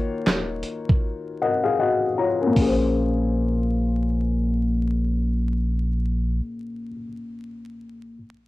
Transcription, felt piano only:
Already playing: D#3 A#3 F4 F#4 C#5
1.42 A#4 D#5 F#5
1.64 G#4 F5
1.79 F#4 D#5 F#5
2.18 F4 C#5 A#5
2.41 C#4 A#4
2.47 A#2
2.52 A#3
2.57 C#4
2.62 G#4
2.67 C5

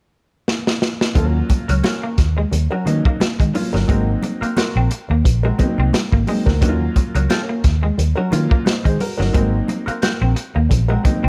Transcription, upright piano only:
1.14 F#3 A#3 C#4 F4
2.85 F#3 A#3 C#4 D#4
3.54 F#3 A#3 C#4 F4
3.88 F#3 A#3 C4 D#4
5.58 F#3 A#3 C4 D#4
6.27 F#3 A#3 C4 D#4
6.61 F#3 A#3 C#4 D#4
6.69 F4
8.31 F#3 A#3 C#4 F4
8.67 C5 D#5
8.86 G#4 C5
9.01 F#4 A#4
9.20 D#4 F#4
9.34 F#3 A#3 C4 D#4
11.04 F#3 A#3 C4 D#4

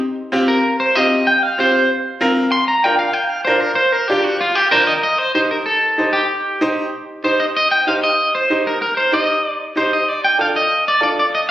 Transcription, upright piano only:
0.32 C4 F4 G4
0.96 C4 F4 G4
1.58 C4 F4 G4
2.21 C4 F4 A#4
2.85 D4 F4 A#4
3.47 D4 F4 A#4
4.10 D4 F4 G4
4.72 D4 F4 A#4
5.35 D#4 G4 C5
5.98 D#4 G4 C5
6.61 D#4 G4 C5
7.24 D#4 G4 C5
7.87 D#4 G4 C5
8.50 D#4 G4 C5
9.12 D#4 G4 C5
9.76 D#4 G4 C5
10.38 D4 F4 A4
11.01 D4 F4 A4

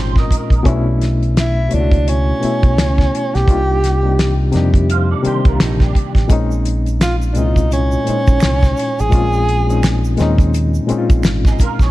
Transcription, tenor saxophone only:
1.39 E4
1.74 D4
2.09 C#4
3.35 G4
7.02 F4
7.33 D4
7.38 D#4
7.73 C#4
9.00 G#4

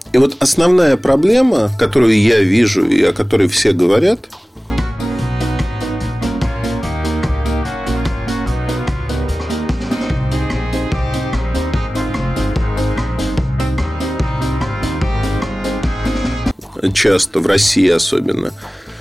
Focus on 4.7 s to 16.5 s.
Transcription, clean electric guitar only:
4.99 A#3 C#4 F#4 A#4
5.40 B3 D#4 F#4 B4
5.81 B3 D#4 F#4 B4
6.21 A#3 C#4 F4 A#4
6.63 A#3 C#4 F4 A#4
7.03 A#3 D#4 G4 A#4
7.45 A#3 D#4 G4 A#4
7.86 A#3 C#4 F#4 A#4
8.06 muted clean electric guitar stroke
8.27 A#3 C#4 F#4 A#4
8.68 B3 D#4 F#4 B4
9.09 B3 D#4 F#4 B4
9.49 A#3 D#4 G4 A#4
9.91 A#3 D#4 G4 A#4
10.32 C4 D#4 G4 C5
10.72 C4 D#4 G4 C5
11.14 C4 D#4 G4 C5
11.33 muted clean electric guitar stroke
11.54 C4 D#4 G4 C5
11.95 C4 D#4 G#4 C5
12.36 C4 D#4 G#4 C5
12.78 C4 D#4 G#4 C5
13.18 C4 D#4 G#4 C5
13.59 C4 D#4 G4 C5
14.00 C4 D#4 G4 C5
14.41 C4 D#4 G4 C5
14.60 muted clean electric guitar stroke
14.81 C4 D#4 G4 C5
15.23 C4 D#4 G#4 C5
15.64 C4 D#4 G#4 C5
16.05 C4 D#4 G#4 C5
16.46 C4 D#4 G#4 C5

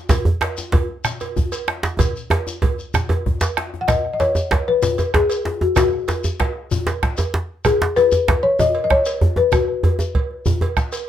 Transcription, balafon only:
3.81 F#5
3.88 D#5
4.13 D#5
4.20 C#5
4.68 B4
5.14 G#4
5.62 F#4
5.77 F#4
7.65 G#4
7.96 B4
8.43 C#5
8.60 D#5
8.84 D#5
8.91 C#5
9.37 B4
9.53 F#4

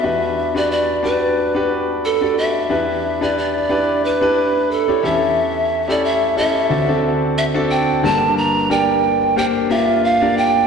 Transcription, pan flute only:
Already playing: E5
0.57 D5
0.71 D5
1.05 B4
2.05 A4
2.38 E5
3.23 D5
3.38 D5
4.05 B4
4.71 A4
5.05 E5
5.90 D5
6.05 E5
6.38 E5
7.38 E5
7.71 G5
8.05 A5
8.38 A#5
8.71 G5
9.38 G5
9.71 E5
10.04 F5
10.38 G5

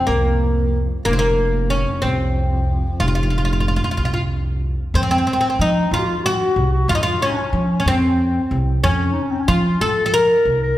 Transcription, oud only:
0.07 A#3
1.05 A#3
1.13 C4
1.19 A#3
1.70 C#4
2.02 C4
3.00 F4
3.08 F4
3.15 F4
3.23 F4
3.30 F4
3.38 F4
3.45 F4
3.53 F4
3.60 F4
3.68 F4
3.76 F4
3.84 F4
3.91 F4
3.97 F4
4.05 F4
4.14 F4
4.95 C4
5.03 C4
5.11 C4
5.18 C4
5.27 C4
5.33 C4
5.41 C4
5.50 C4
5.61 D#4
5.94 F4
6.26 F#4
6.89 F4
6.95 D#4
7.03 F4
7.22 C#4
7.80 C#4
7.88 C4
8.84 C#4
9.48 F4
9.81 A4
10.06 A4
10.14 A#4

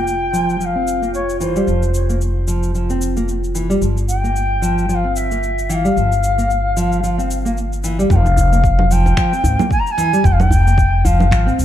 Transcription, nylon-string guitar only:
0.33 F3
0.60 F3
0.75 C4
1.02 A#3
1.40 E3
1.56 G3
1.67 F3
2.09 A#3
2.47 F3
2.75 F3
2.90 C4
3.17 A#3
3.55 E3
3.70 G3
3.81 F3
4.24 A#3
4.62 F3
4.89 F3
5.04 C4
5.31 A#3
5.69 E3
5.85 G3
5.96 F3
6.38 A#3
6.77 F3
7.03 F3
7.18 C4
7.45 A#3
7.84 E3
7.99 G3
8.11 F3
8.52 A#3
8.91 F3
9.17 F3
9.33 C4
9.59 A#3
9.98 E3
10.13 G3
10.24 F3
10.67 A#3
11.05 F3
11.31 F3
11.46 C4

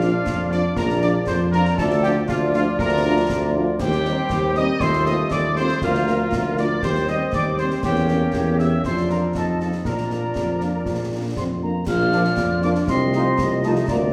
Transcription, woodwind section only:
Already playing: F4 D5
0.78 F4 D5
1.79 F4 D5
2.30 F4 D5
2.80 F4 D5
3.80 G4 C5
4.81 F4 A4
5.82 F4 A#4
6.83 G4 C5
7.85 A#4 C#5
8.86 F4 D5
9.37 F4 D#5
9.87 F4 D5
11.87 F4 D5
12.88 F4 D#5
13.88 F4 D5

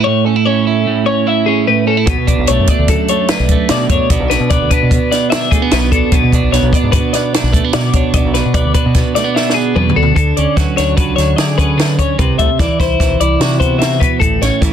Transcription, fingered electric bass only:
2.07 B1
2.18 B2
2.39 B1
2.49 B1
2.59 F#2
2.79 D2
3.40 B1
3.70 B2
3.89 F#2
4.10 B1
4.20 B1
4.40 B2
4.51 B1
4.62 D2
4.83 B2
5.72 B1
6.12 B1
6.23 B2
6.43 B1
6.53 B1
6.62 B1
6.83 G#2
7.43 B1
7.74 B2
7.94 B1
8.14 B1
8.25 B1
8.46 B2
8.54 B1
8.65 D2
8.86 B2
9.76 E2
9.96 D2
10.16 D2
10.38 D2
10.57 D2
10.78 D2
10.97 C#2
11.18 D2
11.38 D3
12.19 C2
12.39 C2
12.59 C2
12.79 C2
13.00 B1
13.20 C2
13.40 C3
14.21 A1
14.41 A1
14.62 A1

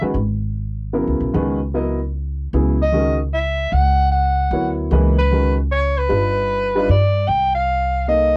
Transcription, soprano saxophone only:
2.82 D#5
3.34 E5
3.73 F#5
4.12 F#5
5.18 B4
5.72 C#5
5.98 B4
6.90 D5
7.28 G5
7.55 F5
8.08 D#5

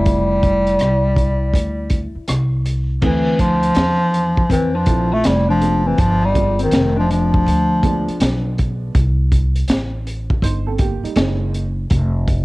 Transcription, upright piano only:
Already playing: E3 G3 A3 C4 E4
3.02 D3 A3 C4 E4
4.87 F3 A3 C4 E4
5.61 F3 G#3 B3 D4
6.34 F3 G#3 B3 D4
7.83 F3 G#3 B3 D4
10.43 D#4 C5
10.67 C4 A4
10.80 A#3 G4
11.04 G3 D#4
11.16 G#3 A#3 C#4 D#4

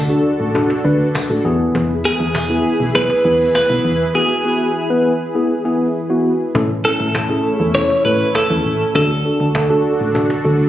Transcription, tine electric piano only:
0.09 D4 F#4 A4
0.54 D4 F#4 A4
0.84 D4 F#4 B4
1.29 D4 F#4 A4
1.45 B3 E4 G#4
2.05 B3 E4 G#4
2.50 B3 E4 G#4
2.95 B3 E4 G#4
3.25 B3 E4 G#4
3.70 B3 E4 B4
4.15 B3 E4 F#4
4.45 B3 E4 F#4
4.90 B3 E4 B4
5.35 B3 E4 G#4
5.65 B3 E4 G#4
6.10 B3 E4 F#4
6.55 C#4 E4 A4
6.85 C#4 E4 A4
7.29 C#4 E4 G#4
7.75 C#4 E4 A4
8.05 C#4 E4 A4
8.50 C#4 E4 A4
8.95 D4 F#4 A4
9.25 D4 F#4 A4
9.69 D4 F#4 A4
10.14 D4 F#4 A4
10.44 D4 F#4 A4

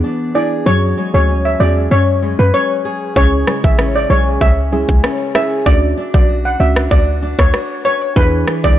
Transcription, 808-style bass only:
0.66 F#2
1.14 D2
1.60 E2
1.91 F#2
2.39 F#2
3.16 C#2
3.64 A1
4.10 B1
4.41 C#2
4.89 C#2
5.66 D2
6.14 B1
6.60 C#2
6.91 D2
7.39 D2
8.16 E2
8.64 C#2

